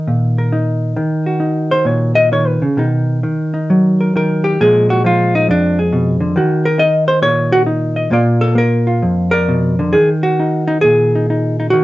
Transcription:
hollow-body jazz guitar
Already playing: D#3 D#4 F#4 A#4
0.07 A#2
0.38 A#4
0.52 D#4
0.96 D#3
1.26 F#4
1.40 D#4
1.71 C5
1.85 A#2 C#5
2.15 D#5
2.32 D#3 C#5
2.47 B4
2.62 C#3 G#4
2.77 B2 D#3 D#4 F#4
3.23 D#3
3.54 D#4
3.70 F#3
4.01 A#4
4.16 D#3 A#4
4.44 G4
4.61 A#2 F3 G#3 G#4
4.90 F#4
5.04 F3 F4
5.35 D#4
5.49 F2 D4
5.79 G#4
5.93 B2
6.20 D3
6.36 D#3 F#4
6.65 A#4
6.78 D#4 D#5
7.08 C5
7.22 A#2 C#5
7.52 F#4
7.66 D#4
7.96 D#5
8.11 A#2 A#3 F4 D5
8.41 A4
8.55 A#3 A#4
8.87 F4
9.02 F2
9.31 A#4 D5
9.48 B2
9.79 D3
9.93 D#3 G#4
10.23 F#4
10.40 D#4
10.68 D#4
10.81 A#2 G#4
11.15 D#4
11.30 D#4
11.60 D#4
11.70 D#3 F#4

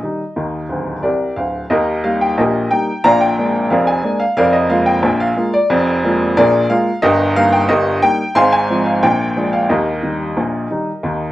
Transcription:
upright piano
Already playing: D#5
0.03 D#3 G3 D#4
0.36 D#2 D#3
0.69 D1 D2
1.03 C2 G4 A#4 D5
1.36 D1 D2 F5
1.70 D#2 D#3 G4 A#4 D#5
2.04 G3 A#3 D#4 F5
2.21 G5
2.38 A#1 A#2 G4 A#4 D#5
2.71 G3 A#3 D#4 G5
3.04 A#1 A#2 D5 F5 A#5
3.21 G5
3.38 G#3 A#3 D4
3.70 F1 F2 A#4 D5 F5
3.87 G#5
4.03 G#3 A#3 D4
4.20 F5
4.37 F1 F2 A#4 D5 F5
4.53 D#5
4.70 G#3 A#3 F4 F5
4.86 G5
5.03 A#1 A#2
5.20 F5
5.37 G#3 A#3 F4
5.53 D5
5.70 F1 F2
6.04 G#3 A#3 F4
6.37 A#1 A#2 G#4 A#4 D5
6.70 G#3 A#3 F4 F5
7.02 G1 G2 G4 A#4 D#5
7.36 G3 A#3 D#4 F5
7.52 G5
7.69 G1 G2 G4 A#4 D#5
8.02 G3 A#3 D#4 G5
8.35 G#1 G#2 F5 G#5 C6
8.52 G#5
8.70 F3 G#3 C4
8.86 F5
9.03 A#1 A#2 G5
9.36 F3 G#3 D4
9.53 F5
9.69 D#2 D#3 G4 A#4 D#5
10.03 D#3 G3 D#4
10.37 A#1 A#2
10.71 D#3 G3 D#4
11.03 D#2 D#3

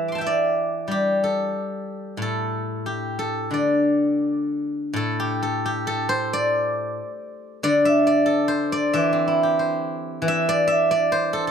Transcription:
guzheng
Already playing: E3 G3 E5
0.08 C6 D6
0.15 G5 A5
0.21 E5
0.27 D5
0.88 G3 G4
1.24 A4
2.17 A2
2.22 A4
2.86 G4
3.19 A4
3.51 D3 D5
4.93 A2 A4
5.20 G4
5.43 A4
5.66 G4
5.87 A4
6.09 C5
6.33 D5
7.63 D3 D5
7.85 E5
8.07 D5
8.26 A4
8.48 C5
8.72 D5
8.94 E3 E5
9.13 C4
9.28 E4
9.43 G4
9.59 C5
10.22 E3
10.28 E5
10.49 D5
10.68 E5
10.91 D5
11.12 C5
11.33 A4

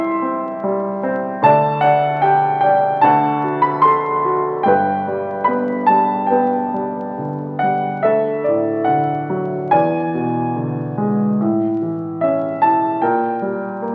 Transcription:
grand piano
Already playing: C2 C3 C4 E4 E5 G5 C6 D6
0.22 C4
0.63 G3
1.03 C4
1.42 D2 D3 D5 A5
1.81 D4 F#5
2.22 G4 G5
2.61 D4 G5
3.01 D2 D3 F#5 A5
3.44 F#4
3.62 B5
3.82 A4 C6
4.25 F#4
4.63 G1 G2 G5
4.68 B4
5.07 G3
5.44 B3 B5
5.86 G3 A5
6.27 B4 G5
6.32 B3
6.74 G3
7.18 D3
7.59 G3 F#5
8.03 D2 A4 E5
8.44 A2 D5
8.84 D3 F#5
9.30 F#3
9.71 E2 D5 G#5
10.14 B2
10.56 D3
10.97 G#3
11.40 A2
11.82 E3
12.21 C#4 E5
12.62 E4 A5
13.02 A#2 A#4 G5
13.42 G3
13.82 A#3

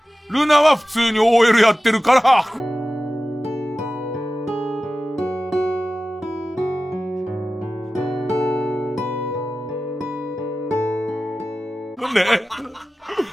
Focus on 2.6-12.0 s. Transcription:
steel-string acoustic guitar
Already playing: B2 D3 D4 F#4
3.44 A4
3.78 B2 B4
4.14 D3
4.47 G#4
4.83 D3
5.18 F#2 F#4
5.52 F#4
6.22 E4
6.57 C#3 F#4
6.92 F#3
7.26 G#2
7.61 A2
7.95 B2 D3 D4 F#4
8.29 A4
8.98 B4
9.34 B2
9.69 D3
10.01 B4
10.38 D3
10.71 A2 A4
11.08 C#4
11.40 A4

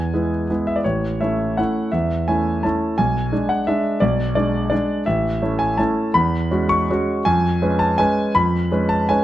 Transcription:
grand piano
Already playing: E2 G#5
0.14 G#3 B3 E4
0.50 G#3 B3 E4
0.67 E5
0.76 D5
0.84 A1 C#5
1.21 A3 C#4 E4 E5
1.57 A3 C#4 E4 F#5
1.92 E2 E5
2.28 A3 C#4 E4 G#5
2.63 A3 C#4 E4 A5
2.98 B1 G#5
3.32 G#3 D4
3.49 F#5
3.67 G#3 D4 E5
4.00 B1 D5
4.35 G#3 D4 D5
4.70 G#3 D4 D5
5.06 A1 E5
5.42 A3 C#4 E4
5.59 G#5
5.78 A3 C#4 E4 A5
6.14 E2 B5
6.51 G#3 C#4 F#4
6.69 C#6
6.90 G#3 C#4 F#4
7.25 F2 G#5
7.62 G#3 C#4 B4
7.79 A5
7.98 G#3 C#4 B4 G#5
8.35 F2 B5
8.72 G#3 C#4 B4
8.89 A5
9.09 G#3 C#4 B4 G#5

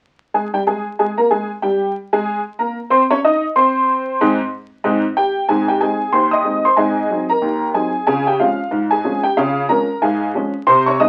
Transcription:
honky-tonk piano
0.34 G#3 G#4 G#5
0.53 G3 G4 G5
0.67 G#3 G#4 G#5
0.99 G#3 G#4 G#5
1.18 A#3 A#4 A#5
1.31 G#3 G#4 G#5
1.62 G3 G4 G5
2.13 G#3 G#4 G#5
2.59 A#3 A#4 A#5
2.90 C4 C5 C6
3.11 C#4 C#5 C#6
3.24 D#4 D#5 D#6
3.56 C4 C5 C6
4.21 G#2 G#3 C4 D#4
4.84 G#2 G#3 C4 D#4
5.17 G4 G5
5.49 G#2 C4 G#4 G#5
5.68 G4 G5
5.81 G#3 C4 D#4 G#4 G#5
6.13 D#2 C5 C6
6.31 D#5 D#6
6.44 G#3 C4 D#4
6.65 C5 C6
6.77 G#2 C4 G#4 D#5 G#5
7.10 F#3 C4 D#4
7.29 A#4 A#5
7.42 D#2
7.74 F#3 C4 D#4 G#4 G#5
8.07 C#3 F4 G#4 G#5
8.27 G4 G5
8.40 F3 G#3 C#4 F4 F5
8.71 G#2
8.91 G#4 G#5
9.04 F3 G#3 C#4
9.24 G4 G5
9.37 C#3 F4 C#5 F5
9.69 F3 G#3 C#4 A#4 A#5
10.02 G#2 G#4 F5 G#5
10.35 F3 G#3 C#4
10.67 C3 C5 C6
10.86 C#5 C#6
11.00 G#3 C4 D#4 D#5 D#6

